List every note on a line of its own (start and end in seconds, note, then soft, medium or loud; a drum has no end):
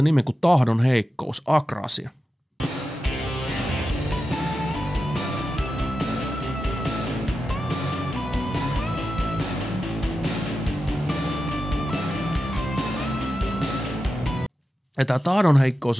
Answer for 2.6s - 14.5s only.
2.63 snare loud
2.63 open hi-hat soft
3.05 3.45 C2 medium
3.05 3.47 C3 medium
3.05 kick loud
3.05 open hi-hat medium
3.48 3.67 G1 medium
3.48 3.68 G2 medium
3.48 snare medium
3.58 high tom medium
3.68 3.88 C2 medium
3.68 3.90 C3 medium
3.68 mid tom medium
3.79 floor tom medium
3.89 4.09 G1 medium
3.89 4.09 G2 medium
3.89 4.09 D3 medium
3.89 kick medium
3.89 crash medium
4.11 4.31 D2 medium
4.11 4.31 G2 medium
4.11 4.31 D3 medium
4.11 4.18 B4 medium
4.11 kick medium
4.31 4.71 D2 medium
4.31 4.51 G2 medium
4.31 4.52 E3 medium
4.31 4.75 A4 medium
4.31 snare loud
4.31 open hi-hat medium
4.53 4.72 G2 medium
4.53 4.72 E3 medium
4.74 4.94 G1 medium
4.74 4.93 G2 medium
4.74 4.93 D3 medium
4.74 5.18 B4 medium
4.74 open hi-hat soft
4.95 5.15 D2 medium
4.95 5.15 G2 medium
4.95 5.15 D3 medium
4.95 kick medium
5.15 5.35 G2 medium
5.15 5.36 G2 medium
5.15 5.36 E3 medium
5.15 5.58 D5 medium
5.15 snare medium
5.15 open hi-hat soft
5.37 5.57 B1 medium
5.37 5.57 G2 medium
5.37 5.57 E3 medium
5.58 5.78 C2 medium
5.58 5.77 C3 medium
5.58 5.78 G3 medium
5.58 7.02 E5 medium
5.58 kick loud
5.58 open hi-hat soft
5.78 5.99 C2 medium
5.78 5.98 C3 medium
5.78 5.99 G3 medium
5.78 kick medium
6.00 6.21 A1 medium
6.00 6.20 C3 medium
6.00 6.20 A3 medium
6.00 snare loud
6.00 open hi-hat soft
6.21 6.42 C2 medium
6.21 6.41 C3 medium
6.21 6.41 A3 medium
6.43 6.63 C2 medium
6.43 6.62 C3 medium
6.43 6.62 G3 medium
6.43 open hi-hat soft
6.64 6.84 A1 medium
6.64 6.83 C3 medium
6.64 6.84 G3 medium
6.64 kick medium
6.85 7.25 A1 medium
6.85 7.04 C3 medium
6.85 7.04 A3 medium
6.85 snare medium
6.85 open hi-hat soft
7.07 7.26 C3 medium
7.07 7.26 A3 medium
7.28 7.48 B1 medium
7.28 7.47 E2 medium
7.28 7.48 B2 medium
7.28 kick loud
7.28 open hi-hat soft
7.49 7.69 E2 medium
7.49 7.69 F#2 medium
7.49 7.69 B2 medium
7.49 8.09 D5 medium
7.49 kick medium
7.70 7.89 E2 medium
7.70 8.10 F#2 medium
7.70 7.90 C#3 medium
7.70 snare loud
7.70 open hi-hat soft
7.92 8.11 E2 medium
7.92 8.11 C#3 medium
8.12 8.32 B1 medium
8.12 8.31 E2 medium
8.12 8.32 B2 medium
8.12 open hi-hat medium
8.16 8.80 B4 medium
8.33 8.52 E2 medium
8.33 8.53 F#2 medium
8.33 8.53 B2 medium
8.33 kick medium
8.54 8.74 G#1 medium
8.54 8.74 E2 medium
8.54 8.74 C#3 medium
8.54 snare medium
8.54 open hi-hat soft
8.76 8.96 A1 medium
8.76 8.95 A2 medium
8.76 8.95 E3 medium
8.76 9.37 E5 medium
8.76 kick medium
8.97 9.17 A1 medium
8.97 9.16 A2 medium
8.97 9.17 E3 medium
8.97 open hi-hat soft
9.18 9.38 A1 medium
9.18 9.38 A2 medium
9.18 9.38 E3 medium
9.18 kick medium
9.40 9.59 G1 medium
9.40 9.59 A2 medium
9.40 9.59 F#3 medium
9.40 snare loud
9.40 open hi-hat soft
9.61 9.81 A1 medium
9.61 9.80 A2 medium
9.61 9.80 F#3 medium
9.82 10.02 A1 medium
9.82 10.01 A2 medium
9.82 10.01 E3 medium
9.82 open hi-hat soft
10.03 10.23 G1 medium
10.03 10.22 A2 medium
10.03 10.23 E3 medium
10.03 kick medium
10.24 10.64 A1 medium
10.24 10.43 A2 medium
10.24 10.43 F#3 medium
10.24 snare loud
10.24 open hi-hat soft
10.47 10.65 A2 medium
10.47 10.65 F#3 medium
10.66 10.86 G1 medium
10.66 10.86 G2 medium
10.66 10.86 D3 medium
10.66 kick medium
10.66 open hi-hat soft
10.87 11.07 D2 medium
10.87 11.07 G2 medium
10.87 11.07 D3 medium
10.87 kick medium
10.87 snare soft
11.09 11.48 D2 medium
11.09 11.28 G2 medium
11.09 11.28 E3 medium
11.09 11.48 D5 medium
11.09 snare medium
11.09 open hi-hat soft
11.31 11.50 G2 medium
11.31 11.50 E3 medium
11.49 11.71 G1 medium
11.49 11.70 G2 medium
11.49 11.71 D3 medium
11.49 11.90 D5 medium
11.49 open hi-hat medium
11.72 11.92 D2 medium
11.72 11.91 G2 medium
11.72 11.92 D3 medium
11.72 kick medium
11.90 12.13 G2 medium
11.90 12.10 E5 loud
11.90 snare loud
11.90 open hi-hat soft
11.94 12.14 G2 medium
11.94 12.13 E3 medium
12.11 12.56 D5 medium
12.15 12.35 B1 medium
12.15 12.34 G2 medium
12.15 12.34 E3 medium
12.35 12.55 C2 medium
12.35 12.55 C3 medium
12.35 12.55 G3 medium
12.35 kick loud
12.35 open hi-hat soft
12.53 12.76 C2 medium
12.53 12.99 C5 medium
12.53 kick medium
12.58 12.76 C3 medium
12.58 12.77 G3 medium
12.78 12.98 A1 medium
12.78 12.97 C3 medium
12.78 12.97 A3 medium
12.78 snare loud
12.78 open hi-hat soft
12.97 13.19 C2 medium
12.97 13.19 C3 medium
12.97 13.19 A3 medium
12.97 13.79 E5 medium
13.20 13.40 C2 medium
13.20 13.40 C3 medium
13.20 13.40 G3 medium
13.20 open hi-hat soft
13.41 13.61 A1 medium
13.41 13.61 C3 medium
13.41 13.61 G3 medium
13.41 kick medium
13.61 14.02 A1 medium
13.61 13.82 C3 medium
13.61 13.82 A3 medium
13.61 snare medium
13.61 open hi-hat soft
13.85 14.03 C3 medium
13.85 14.04 A3 medium
14.04 14.25 B1 medium
14.04 14.24 E2 medium
14.04 14.25 B2 medium
14.04 kick loud
14.04 open hi-hat soft
14.26 14.45 E2 medium
14.26 14.46 F#2 medium
14.26 14.45 B2 medium
14.26 14.46 B4 medium
14.26 kick medium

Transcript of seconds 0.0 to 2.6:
nimen kuin tahdon heikkous, akrasia.